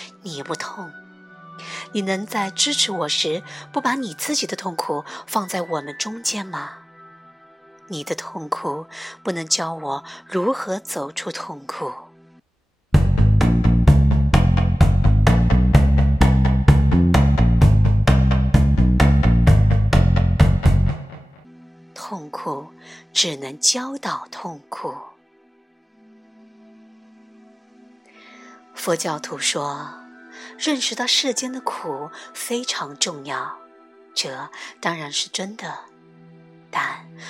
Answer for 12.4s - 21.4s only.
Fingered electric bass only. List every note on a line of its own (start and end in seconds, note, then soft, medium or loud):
12.94 13.15 F#1 loud
13.19 13.38 G#1 medium
13.42 13.62 A#1 medium
13.65 13.84 A#1 medium
13.87 14.27 C#2 medium
14.33 14.73 F1 medium
14.81 15.02 F#1 loud
15.05 15.24 G#1 medium
15.27 15.48 A#1 medium
15.52 15.71 B1 medium
15.74 16.14 C#2 loud
16.21 16.60 C2 loud
16.68 16.89 C#2 loud
16.93 17.11 F2 medium
17.15 17.36 C#2 medium
17.39 17.58 A#1 medium
17.62 18.01 G#1 medium
18.08 18.47 C2 medium
18.54 18.75 C#2 loud
18.78 18.97 B1 medium
19.01 19.22 C#2 medium
19.25 19.44 A#1 medium
19.47 19.87 G#1 medium
19.94 20.34 F1 loud
20.40 20.54 F#1 medium
20.65 20.86 F#1 medium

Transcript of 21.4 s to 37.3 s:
痛苦只能教导痛苦。佛教徒说，认识到世间的苦非常重要，这当然是真的。但